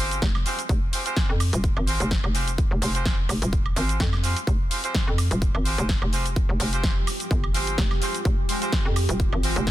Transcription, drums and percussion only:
0.11 closed hi-hat, shaker
0.22 kick, snare, closed hi-hat, shaker
0.35 snare, high woodblock
0.46 open hi-hat, shaker
0.59 closed hi-hat, shaker
0.69 kick, closed hi-hat, shaker
0.93 open hi-hat, shaker
1.06 closed hi-hat, shaker
1.17 kick, snare, closed hi-hat, shaker
1.40 open hi-hat, high woodblock, shaker
1.53 closed hi-hat, shaker
1.64 kick, closed hi-hat, shaker
1.77 high woodblock
1.87 open hi-hat, shaker
2.00 closed hi-hat, shaker
2.11 kick, snare, closed hi-hat, shaker
2.24 high woodblock
2.35 open hi-hat, shaker
2.48 closed hi-hat, shaker
2.58 kick, closed hi-hat, shaker
2.82 open hi-hat, shaker
2.95 closed hi-hat, shaker
3.06 kick, snare, closed hi-hat, shaker
3.29 open hi-hat, high woodblock, shaker
3.42 closed hi-hat, shaker
3.53 kick, closed hi-hat, shaker
3.66 high woodblock
3.76 open hi-hat, shaker
3.89 closed hi-hat, shaker
4.00 kick, snare, closed hi-hat, shaker
4.13 snare, high woodblock
4.24 open hi-hat, shaker
4.37 closed hi-hat, shaker
4.47 kick, closed hi-hat, shaker
4.71 open hi-hat, shaker
4.84 closed hi-hat, shaker
4.95 kick, snare, closed hi-hat, shaker
5.18 open hi-hat, high woodblock, shaker
5.31 closed hi-hat, shaker
5.42 kick, closed hi-hat, shaker
5.55 high woodblock
5.65 open hi-hat, shaker
5.78 closed hi-hat, shaker
5.89 kick, snare, closed hi-hat, shaker
6.02 high woodblock
6.13 open hi-hat, shaker
6.26 closed hi-hat, shaker
6.36 kick, closed hi-hat, shaker
6.60 open hi-hat, shaker
6.73 closed hi-hat, shaker
6.84 kick, snare, closed hi-hat, shaker
7.07 open hi-hat, high woodblock, shaker
7.20 closed hi-hat, shaker
7.31 kick, closed hi-hat, shaker
7.44 high woodblock
7.54 open hi-hat, shaker
7.67 closed hi-hat, shaker
7.78 kick, snare, closed hi-hat, shaker
7.91 snare, high woodblock
8.02 open hi-hat, shaker
8.14 closed hi-hat, shaker
8.25 kick, closed hi-hat, shaker
8.49 open hi-hat, shaker
8.62 closed hi-hat, shaker
8.73 kick, snare, closed hi-hat, shaker
8.96 open hi-hat, high woodblock, shaker
9.09 closed hi-hat, shaker
9.20 kick, closed hi-hat, shaker
9.33 high woodblock
9.43 open hi-hat, shaker
9.56 closed hi-hat, shaker
9.67 kick, snare, closed hi-hat

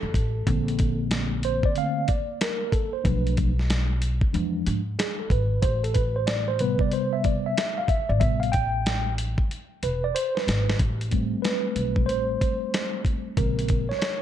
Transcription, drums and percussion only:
0.14 kick, closed hi-hat
0.47 kick, closed hi-hat
0.68 closed hi-hat
0.79 kick, closed hi-hat
1.11 snare, closed hi-hat
1.43 closed hi-hat
1.63 kick
1.76 closed hi-hat
2.08 kick, closed hi-hat
2.41 snare, closed hi-hat
2.72 kick, closed hi-hat
3.05 kick, closed hi-hat
3.27 closed hi-hat
3.37 kick, closed hi-hat
3.59 snare
3.70 snare, closed hi-hat
4.02 closed hi-hat
4.21 kick
4.34 closed hi-hat
4.66 closed hi-hat
4.99 snare, closed hi-hat
5.30 kick, closed hi-hat
5.63 kick, closed hi-hat
5.84 closed hi-hat
5.95 kick, closed hi-hat
6.27 snare, closed hi-hat
6.59 closed hi-hat
6.79 kick
6.91 closed hi-hat
7.24 kick, closed hi-hat
7.58 snare, closed hi-hat
7.88 kick, closed hi-hat
8.21 kick, closed hi-hat
8.43 closed hi-hat
8.53 kick, closed hi-hat
8.86 snare, closed hi-hat
9.18 closed hi-hat
9.38 kick
9.51 closed hi-hat
9.83 closed hi-hat
10.16 closed hi-hat
10.37 snare
10.48 snare, closed hi-hat
10.70 snare
10.79 kick, closed hi-hat
11.01 closed hi-hat
11.11 kick, closed hi-hat
11.45 snare, closed hi-hat
11.76 closed hi-hat
11.96 kick
12.09 closed hi-hat
12.41 kick, closed hi-hat
12.74 snare, closed hi-hat
13.05 kick, closed hi-hat
13.37 kick, closed hi-hat
13.59 closed hi-hat
13.68 kick, closed hi-hat
13.92 snare
14.02 snare, closed hi-hat

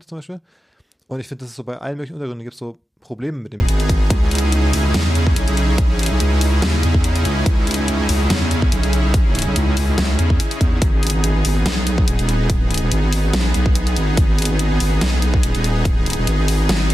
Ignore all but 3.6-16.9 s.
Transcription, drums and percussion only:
3.69 closed hi-hat
3.80 closed hi-hat
3.89 kick, closed hi-hat
4.10 kick, closed hi-hat
4.31 closed hi-hat
4.35 closed hi-hat
4.38 closed hi-hat
4.52 closed hi-hat
4.73 open hi-hat
4.94 snare, closed hi-hat
5.15 closed hi-hat
5.27 kick
5.36 closed hi-hat
5.48 closed hi-hat
5.57 closed hi-hat
5.78 kick, closed hi-hat
5.99 closed hi-hat
6.03 closed hi-hat
6.06 closed hi-hat
6.20 closed hi-hat
6.41 open hi-hat
6.62 snare, closed hi-hat
6.83 closed hi-hat
6.94 kick
7.04 closed hi-hat
7.16 closed hi-hat
7.25 closed hi-hat
7.46 kick, closed hi-hat
7.67 closed hi-hat
7.71 closed hi-hat
7.74 closed hi-hat
7.88 closed hi-hat
8.09 open hi-hat
8.30 snare, closed hi-hat
8.51 closed hi-hat
8.62 kick
8.72 closed hi-hat
8.83 closed hi-hat
8.93 closed hi-hat
9.14 kick, closed hi-hat
9.35 closed hi-hat
9.39 closed hi-hat
9.42 closed hi-hat
9.56 closed hi-hat
9.77 open hi-hat
9.98 snare, closed hi-hat
10.19 closed hi-hat
10.30 kick
10.40 closed hi-hat
10.51 closed hi-hat
10.61 kick, closed hi-hat
10.82 kick, closed hi-hat
11.03 closed hi-hat
11.07 closed hi-hat
11.10 closed hi-hat
11.24 closed hi-hat
11.45 open hi-hat
11.66 snare, closed hi-hat
11.87 closed hi-hat
11.98 kick
12.08 closed hi-hat
12.19 closed hi-hat
12.29 closed hi-hat
12.50 kick, closed hi-hat
12.71 closed hi-hat
12.74 closed hi-hat
12.78 closed hi-hat
12.92 closed hi-hat
13.13 open hi-hat
13.33 snare, closed hi-hat
13.54 closed hi-hat
13.66 kick
13.75 closed hi-hat
13.87 closed hi-hat
13.96 closed hi-hat
14.17 kick, closed hi-hat
14.38 closed hi-hat
14.42 closed hi-hat
14.45 closed hi-hat
14.59 closed hi-hat
14.80 open hi-hat
15.01 snare, closed hi-hat
15.22 closed hi-hat
15.34 kick
15.43 closed hi-hat
15.55 closed hi-hat
15.64 closed hi-hat
15.85 kick, closed hi-hat
16.06 closed hi-hat
16.10 closed hi-hat
16.13 closed hi-hat
16.27 closed hi-hat
16.48 open hi-hat
16.69 snare, closed hi-hat
16.90 closed hi-hat

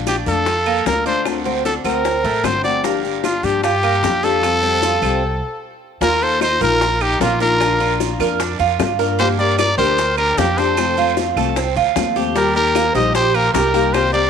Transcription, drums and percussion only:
0.07 high bongo, short guiro, claves, maracas
0.26 short guiro, maracas
0.46 high bongo, long guiro, maracas
0.66 claves, maracas
0.86 high bongo, low bongo, short guiro, maracas
1.06 short guiro, maracas
1.25 high bongo, long guiro, claves, maracas
1.45 high bongo, maracas
1.65 high bongo, short guiro, maracas
1.84 short guiro, claves, maracas
2.05 high bongo, long guiro, maracas
2.25 high bongo, maracas
2.44 high bongo, low bongo, short guiro, claves, maracas
2.64 high bongo, short guiro, maracas
2.84 high bongo, long guiro, maracas
3.05 maracas
3.24 high bongo, short guiro, claves, maracas
3.43 short guiro, maracas
3.63 high bongo, long guiro, maracas
3.84 claves, maracas
4.03 high bongo, low bongo, short guiro, maracas
4.23 short guiro, maracas
4.43 high bongo, long guiro, claves, maracas
4.63 high bongo, maracas
4.82 high bongo, short guiro, maracas
5.02 short guiro, claves, maracas
6.01 high bongo, long guiro, maracas
6.22 maracas
6.41 high bongo, short guiro, claves, maracas
6.61 short guiro, maracas
6.81 high bongo, long guiro, maracas
7.01 claves, maracas
7.21 high bongo, low bongo, short guiro, maracas
7.41 short guiro, maracas
7.61 high bongo, long guiro, claves, maracas
7.81 maracas
8.00 high bongo, short guiro, maracas
8.20 high bongo, short guiro, claves, maracas
8.40 high bongo, long guiro, maracas
8.60 high bongo, maracas
8.80 high bongo, low bongo, short guiro, claves, maracas
8.99 high bongo, short guiro, maracas
9.19 high bongo, long guiro, maracas
9.39 maracas
9.59 high bongo, short guiro, claves, maracas
9.78 short guiro, maracas
9.98 high bongo, long guiro, maracas
10.18 claves, maracas
10.38 high bongo, low bongo, short guiro, maracas
10.58 short guiro, maracas
10.77 high bongo, long guiro, claves, maracas
10.97 maracas
11.17 high bongo, short guiro, maracas
11.37 high bongo, short guiro, claves, maracas
11.56 high bongo, long guiro, maracas
11.76 high bongo, maracas
11.96 high bongo, low bongo, short guiro, claves, maracas
12.16 high bongo, short guiro, maracas
12.36 high bongo, long guiro, maracas
12.56 maracas
12.75 high bongo, short guiro, claves, maracas
12.95 short guiro, maracas
13.15 high bongo, long guiro, maracas
13.34 claves, maracas
13.54 high bongo, low bongo, short guiro, maracas
13.74 short guiro, maracas
13.94 high bongo, long guiro, claves, maracas
14.14 maracas

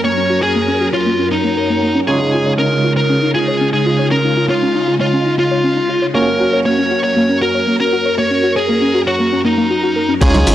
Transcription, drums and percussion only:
10.22 kick, closed hi-hat, crash, cabasa
10.34 closed hi-hat, high conga, cabasa
10.47 open hi-hat, cabasa

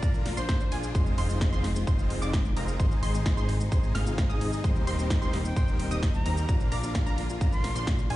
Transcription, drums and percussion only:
0.03 kick, ride, shaker
0.14 shaker
0.26 snare, open hi-hat, ride
0.37 shaker
0.49 kick, snare, ride, shaker
0.60 shaker
0.72 open hi-hat, ride
0.83 shaker
0.95 kick, ride, shaker
1.06 shaker
1.18 open hi-hat, ride
1.30 shaker
1.41 kick, snare, ride, shaker
1.53 shaker
1.64 snare, open hi-hat, ride
1.76 shaker
1.87 kick, ride, shaker
1.99 shaker
2.10 open hi-hat, ride
2.22 shaker
2.33 kick, snare, ride, shaker
2.45 shaker
2.57 open hi-hat, ride
2.68 shaker
2.80 kick, ride, shaker
2.91 shaker
3.03 open hi-hat, ride
3.14 shaker
3.26 kick, snare, ride, shaker
3.38 shaker
3.49 open hi-hat, ride
3.61 shaker
3.72 kick, ride, shaker
3.84 shaker
3.95 snare, open hi-hat, ride
4.07 shaker
4.18 kick, snare, ride, shaker
4.30 shaker
4.41 open hi-hat, ride
4.53 shaker
4.64 kick, ride, shaker
4.76 shaker
4.87 open hi-hat, ride
4.99 shaker
5.10 kick, snare, ride, shaker
5.22 shaker
5.33 snare, open hi-hat, ride
5.45 shaker
5.56 kick, ride, shaker
5.68 shaker
5.80 open hi-hat, ride
5.91 shaker
6.03 kick, snare, ride, shaker
6.14 shaker
6.26 open hi-hat, ride
6.37 shaker
6.49 kick, ride, shaker
6.60 shaker
6.72 open hi-hat, ride
6.83 shaker
6.95 kick, snare, ride, shaker
7.07 shaker
7.18 open hi-hat, ride
7.30 shaker
7.41 kick, ride, shaker
7.53 shaker
7.64 snare, open hi-hat, ride
7.76 shaker
7.87 kick, snare, ride, shaker
7.99 shaker
8.10 open hi-hat, ride

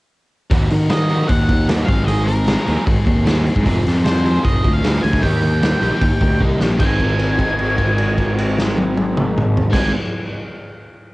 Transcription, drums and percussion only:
0.51 kick, open hi-hat
0.70 open hi-hat
0.90 snare, open hi-hat
1.09 open hi-hat
1.29 kick, open hi-hat
1.49 kick, open hi-hat
1.69 snare, open hi-hat
1.88 kick, open hi-hat
2.08 open hi-hat
2.28 open hi-hat
2.47 snare, open hi-hat
2.68 open hi-hat
2.87 kick, open hi-hat
3.07 kick, open hi-hat
3.27 snare, open hi-hat
3.46 open hi-hat
3.56 kick
3.66 kick, open hi-hat
3.86 snare, open hi-hat
4.05 snare, open hi-hat
4.26 open hi-hat
4.45 kick, open hi-hat
4.64 kick, open hi-hat
4.84 snare, open hi-hat
5.04 open hi-hat
5.13 kick, snare
5.23 kick, open hi-hat
5.42 open hi-hat
5.63 snare, open hi-hat
5.83 open hi-hat
6.01 kick, open hi-hat
6.21 kick, open hi-hat
6.41 kick
6.61 snare
6.80 kick, crash
7.00 kick, crash
7.19 crash
7.39 kick, crash
7.59 crash
7.78 kick, crash
7.98 crash
8.18 kick, crash
8.38 crash
8.58 snare
8.78 high tom
8.97 high tom
9.17 mid tom
9.38 mid tom
9.57 floor tom
9.73 kick, snare, crash

